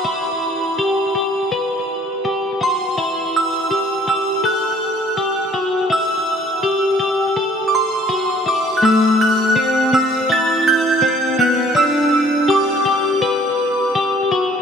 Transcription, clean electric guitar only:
X:1
M:4/4
L:1/8
Q:1/4=82
K:Em
V:1 name="Clean electric guitar"
E2 G G B2 G F | E2 G G A2 G F | E2 G G A2 F E | A,2 C C E2 C B, |
D2 G G B2 G F |]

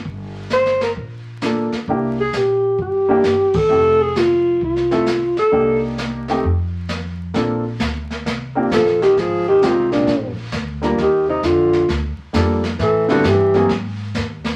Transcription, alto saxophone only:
X:1
M:4/4
L:1/8
Q:"Swing" 1/4=132
K:Cmix
V:1 name="Alto saxophone"
z2 c B z4 | z _A G2 G3 =A- | A _A F2 F3 =A- | A z6 z |
[K:Bb] z6 A G | _A G F D2 z3 | G E F2 z4 | A _G =G2 z4 |]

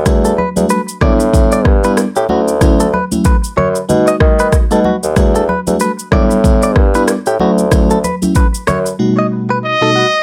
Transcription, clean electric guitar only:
X:1
M:4/4
L:1/16
Q:"Swing 16ths" 1/4=94
K:D
V:1 name="Clean electric guitar"
z A B z B z d z2 d z B z G F z | z A B z B z c z2 ^d z B z A F z | z A B z B z d z2 d z B z G F z | z A B z B z c z2 ^d z B z A F z |]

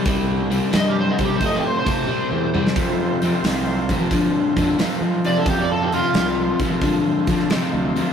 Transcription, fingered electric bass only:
X:1
M:4/4
L:1/16
Q:"Swing" 1/4=89
K:Flyd
V:1 name="Fingered electric bass" clef=bass
C,,4 G,,2 z C,2 z C,2 z E,,2 z | F,,4 C,,3 F,2 z F,,2 z F,3 | F,,4 C,,2 z F,2 z F,2 z D,,2 z |]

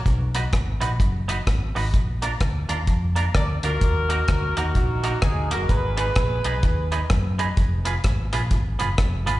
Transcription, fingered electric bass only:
X:1
M:4/4
L:1/8
Q:"Swing" 1/4=128
K:Ebm
V:1 name="Fingered electric bass" clef=bass
=B,,,2 A,,, _B,,, ^F,,,2 A,,, A,,, | B,,,2 =D,, E,, F,,2 D,, D,, | E,,2 =D,, E,, B,,,2 D,, G,,, | A,,,2 B,,, C,, E,,2 G,,2 |
F,,,2 A,,, B,,, A,,, G,,, F,,, A,,, |]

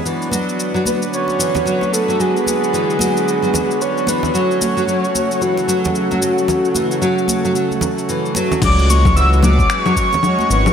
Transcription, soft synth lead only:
X:1
M:4/4
L:1/8
Q:"Swing 16ths" 1/4=112
K:F#m
V:1 name="Soft synth lead"
z3 B c3 A | G6 c B | c4 F4- | F6 z2 |
d' c' e' d' c'3 c' |]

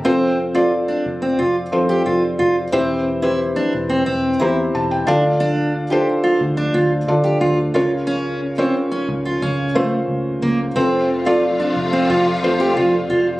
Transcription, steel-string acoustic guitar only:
X:1
M:4/4
L:1/16
Q:1/4=90
K:F
V:1 name="Steel-string acoustic guitar"
C2 z F z D z C F z2 G F z F z | C2 z E z D z C C2 E z3 D z | D2 z G z F z D F z2 G F z F z | _D2 z C z D z F D2 A, z3 B, z |
C2 z F z D z C F z2 G F z F z |]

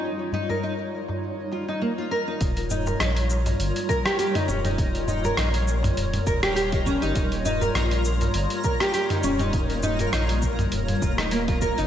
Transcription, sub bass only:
X:1
M:4/4
L:1/16
Q:"Swing 16ths" 1/4=101
K:Ebmix
V:1 name="Sub bass" clef=bass
z16 | E,,,4 B,,,4 G,,, z4 z E,,,2- | E,,,4 B,,,4 E,,, z E,,,4- E,,, G,,, | E,,,4 B,,,4 G,,, z4 z E,,,2- |
E,,,4 B,,,4 E,,, z E,,,4- E,,, G,,, |]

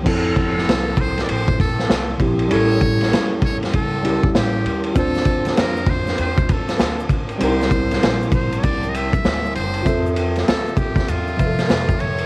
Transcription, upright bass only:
X:1
M:4/4
L:1/16
Q:"Swing 16ths" 1/4=98
K:F
V:1 name="Upright bass" clef=bass
F,,,4 C,,4 A,,,2 B,,,2 C,,2 B,,,2 | A,,,4 E,,4 ^C,,3 z A,,,2 _E,,2 | D,,4 F,,4 E,,3 z D,,3 z | C,,4 B,,,4 C,,3 z D,,2 _G,,,2 |
F,,4 D,,4 E,,3 z F,,4 |]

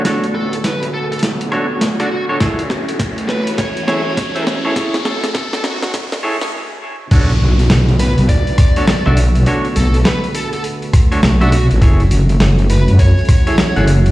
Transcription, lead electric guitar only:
X:1
M:4/4
L:1/16
Q:"Swing 16ths" 1/4=102
K:Bdor
V:1 name="Lead electric guitar"
z2 A z B z A A z4 z F F z | z6 B z c6 z2 | z2 A z A2 F F z8 | z6 B z d6 z2 |
z2 A z B z A A z4 z F F z | z6 B z c6 z2 |]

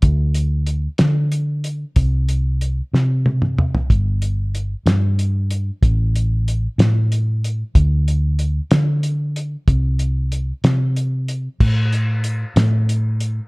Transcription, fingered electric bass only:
X:1
M:6/8
L:1/8
Q:3/8=62
K:Cmix
V:1 name="Fingered electric bass" clef=bass
D,,3 D,3 | C,,3 C,3 | G,,,3 G,,3 | A,,,3 A,,3 |
D,,3 D,3 | C,,3 C,3 | A,,3 A,,3 |]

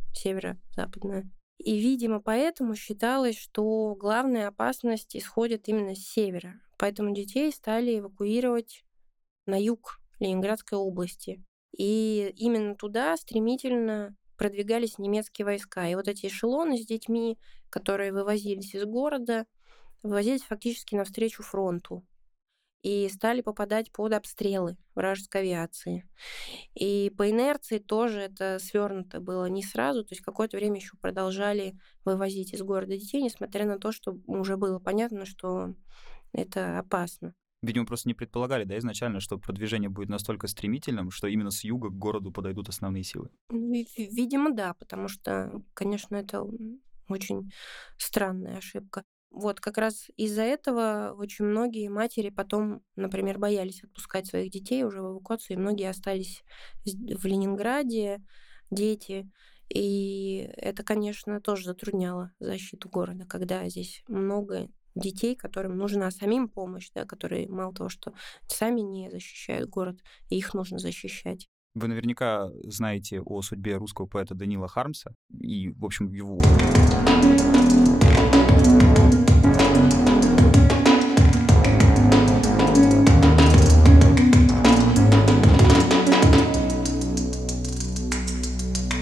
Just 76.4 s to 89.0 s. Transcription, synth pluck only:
X:1
M:4/4
L:1/16
Q:1/4=95
K:G#m
V:1 name="Synth pluck"
B, z B,, A, z C z B, z B,, A, z C z B, z | B,, A, z C z B, z B,, A, z C z B, z B,, A, | z C z B, z B,, A, z C z B, z B,, A, z C | z B, z B,, A, z C z B, z F F, z C D D |
z16 |]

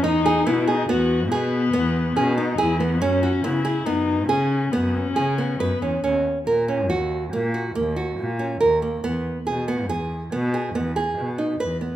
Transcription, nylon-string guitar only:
X:1
M:7/4
L:1/8
Q:1/4=141
K:Elyd
V:1 name="Nylon-string guitar"
D G B, G B,2 G2 B,2 G B, G B, | C F B, G B,2 G2 B,2 G B, B C | C2 A C F2 A, F A, F2 C A A, | B,2 G B, G2 B, G B, G2 D B B, |]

